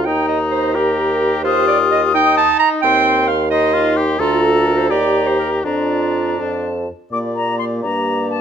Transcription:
0.05 bassoon D#2, french horn D#4, oboe D#4, clarinet G5, flute A#5
0.28 clarinet D#5
0.51 clarinet C5
0.75 oboe G4, french horn G4, clarinet A#4
1.44 oboe F4, french horn G4, clarinet C5, flute D#6
1.68 clarinet D5
1.91 clarinet D#5
2.14 oboe D#4, french horn D#4, clarinet G5
2.37 clarinet A5
2.59 clarinet A#5
2.82 bassoon D#2, oboe C4, clarinet G5, flute C6
3.28 clarinet F5
3.50 oboe D#4, french horn D#4, clarinet D#5, flute C6
3.73 oboe F4
3.96 oboe G4
4.19 bassoon D2, clarinet F4, french horn F4, oboe A4, flute A#5
4.43 clarinet A4
4.66 clarinet A#4
4.78 clarinet C5
4.89 bassoon D#2, oboe G4, french horn G4, clarinet D5, flute A#5
5.27 clarinet C5
5.39 clarinet A#4
5.64 bassoon F2, oboe D4, french horn D4, clarinet F4, flute A#5
6.39 bassoon F2, french horn F4, flute A5
7.12 bassoon A#2, french horn A#3, clarinet G4, oboe D5, flute D6
7.36 flute A#5
7.59 flute C6
7.82 bassoon G2, french horn A#3, oboe D5, flute A#5
8.30 flute A5

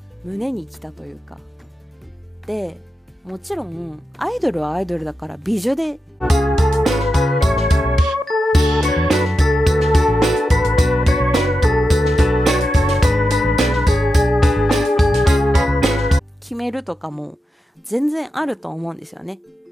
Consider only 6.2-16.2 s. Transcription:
6.29 fingered electric bass C#2, grand piano C#3 C#4 F4 G#4 F5, tonewheel organ G#4, kick, closed hi-hat, tambourine
6.57 fingered electric bass C#2, grand piano C#4 F4 G#4 F5, tonewheel organ A4, kick, closed hi-hat, tambourine
6.72 closed hi-hat
6.85 fingered electric bass G#1, grand piano C#4 F4 G#4 F5, clean electric guitar C#4 F4 G#4 C#5, tonewheel organ B4, snare, closed hi-hat, tambourine
6.99 snare
7.14 fingered electric bass C#3, grand piano C#4 F4 G#4 G#5, kick, closed hi-hat, tambourine
7.41 fingered electric bass A1, grand piano A2 C#4 G4 A4 E5, tonewheel organ C#5, kick, closed hi-hat, tambourine
7.56 fingered electric bass A1, snare
7.70 fingered electric bass C#2, grand piano C#4 G4 A4 E5, kick, closed hi-hat, tambourine
7.84 fingered electric bass B1
7.98 kick, crash
8.27 tonewheel organ A4, glockenspiel A6
8.55 fingered electric bass D2, grand piano D3 D4 F#4 A4, kick, crash, tambourine
8.82 grand piano D4 F#4 B4, tonewheel organ C#5, glockenspiel C#7, closed hi-hat, tambourine
8.96 fingered electric bass E2
9.10 fingered electric bass F#2, clean electric guitar D4 F#4 A4 D5, grand piano D4 F#4 A4, tonewheel organ B4, glockenspiel B6, snare, closed hi-hat, tambourine
9.24 snare
9.38 fingered electric bass C#2, grand piano D4 F#4 A4, tonewheel organ A4, glockenspiel A6, kick, closed hi-hat, tambourine
9.66 fingered electric bass D2, grand piano D4 F#4 B4, kick, closed hi-hat, tambourine
9.80 snare
9.94 grand piano D4 F#4 A4, kick, closed hi-hat, tambourine
10.08 fingered electric bass A1
10.22 grand piano D4 F#4 B4, clean electric guitar D4 F#4 A4 D5, snare, closed hi-hat, tambourine
10.36 closed hi-hat
10.50 fingered electric bass A1, grand piano D4 F#4 A4, tonewheel organ B4, glockenspiel B6, kick, closed hi-hat, tambourine
10.65 fingered electric bass A1, closed hi-hat
10.78 fingered electric bass B1, grand piano B2 D4 F#4 B4, kick, closed hi-hat, tambourine
11.06 grand piano D4 F#4 B4, tonewheel organ C#5, glockenspiel C#7, kick, closed hi-hat, tambourine
11.20 fingered electric bass B1
11.34 fingered electric bass F#1, clean electric guitar D4 F#4 B4 D5, grand piano D4 F#4 C#5, tonewheel organ B4, glockenspiel B6, snare, closed hi-hat, tambourine
11.62 fingered electric bass B1, grand piano D4 F#4 G#4, tonewheel organ A4, glockenspiel A6, kick, closed hi-hat, tambourine
11.90 fingered electric bass D2, grand piano D4 F#4 B4, kick, closed hi-hat, tambourine
12.05 snare
12.18 fingered electric bass B1, grand piano D4 F#4 B4, kick, closed hi-hat, tambourine
12.46 clean electric guitar D4 F#4 B4 D5, grand piano D4 F#4 B4, tonewheel organ C#5, glockenspiel C#7, snare, closed hi-hat, tambourine
12.61 closed hi-hat
12.74 fingered electric bass F#1, grand piano D4 F#4 A4, kick, closed hi-hat, tambourine
12.88 snare, closed hi-hat
13.02 fingered electric bass G#1, grand piano G#2 D4 G#4 B4, tonewheel organ B4, glockenspiel B6, kick, closed hi-hat, tambourine
13.30 grand piano D4 G#4 B4, tonewheel organ B4, glockenspiel B6, closed hi-hat, tambourine
13.44 fingered electric bass A1
13.58 fingered electric bass B1, clean electric guitar B3 D4 G#4 D5, grand piano D4 G#4 B4, snare, closed hi-hat, tambourine
13.73 snare
13.87 fingered electric bass G#1, grand piano D4 G#4 C#5, tonewheel organ G#4, glockenspiel G#6, kick, closed hi-hat, tambourine
14.15 fingered electric bass B1, grand piano D4 G#4 D5, tonewheel organ G#4, glockenspiel G#6, kick, closed hi-hat, tambourine
14.42 grand piano D4 G#4 B4, kick, closed hi-hat, tambourine
14.56 fingered electric bass G#1
14.69 clean electric guitar B3 D4 G#4 D5, grand piano D4 G#4 D5, snare, closed hi-hat, tambourine
14.85 closed hi-hat
14.96 fingered electric bass G#1, grand piano D4 G#4 D5, tonewheel organ G#4, glockenspiel G#6, kick, closed hi-hat, tambourine
15.12 fingered electric bass B1, snare, closed hi-hat
15.25 fingered electric bass C#2, grand piano C#3 C#4 F4 G#4, horn section G#3 C#4 F4 G#4, kick, closed hi-hat, tambourine
15.54 horn section G#3 C#4 F4 G#4, grand piano C#4 F4 G#4, tonewheel organ B4, glockenspiel B6, kick, closed hi-hat, tambourine
15.68 fingered electric bass C#2
15.81 fingered electric bass G#1, grand piano C#4 F4 G#4, clean electric guitar C#4 F4 G#4 C#5, snare, closed hi-hat, tambourine
15.97 snare
16.10 fingered electric bass C#2, grand piano C#4 F4 B4, kick, closed hi-hat, tambourine

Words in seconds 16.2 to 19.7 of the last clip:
決めるとかも全然あると思うんですよね。